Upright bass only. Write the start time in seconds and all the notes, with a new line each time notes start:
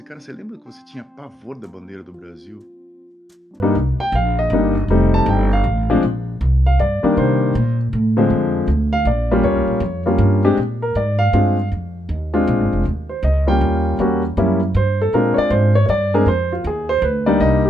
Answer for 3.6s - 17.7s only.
Already playing: G2
3.75 C2
3.99 muted upright bass stroke
4.12 A#1
4.50 G1
4.88 F1
5.26 G1
5.64 A1
6.03 A#1
6.41 C2
6.79 G2
7.03 muted upright bass stroke
7.17 C3
7.55 A#2
7.93 A2
8.30 F2
8.68 D2
9.05 A#1
9.44 D#2
9.55 C#2
9.68 A#1
9.80 F2
10.18 G2
10.57 A#2
10.95 G#2
11.33 G2
11.72 F2
12.09 D#2
12.47 A#1
12.60 G#1
12.73 F1
12.85 D#2
13.23 C#2
13.61 D#2
13.99 E2
14.37 F#2
14.74 G2
15.13 A#2
15.38 muted upright bass stroke
15.50 G#2
15.89 G2
16.26 F2
16.64 D#2
17.02 D2
17.40 C2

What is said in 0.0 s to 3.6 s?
cara, você lembra que você tinha pavor da bandeira do Brasil?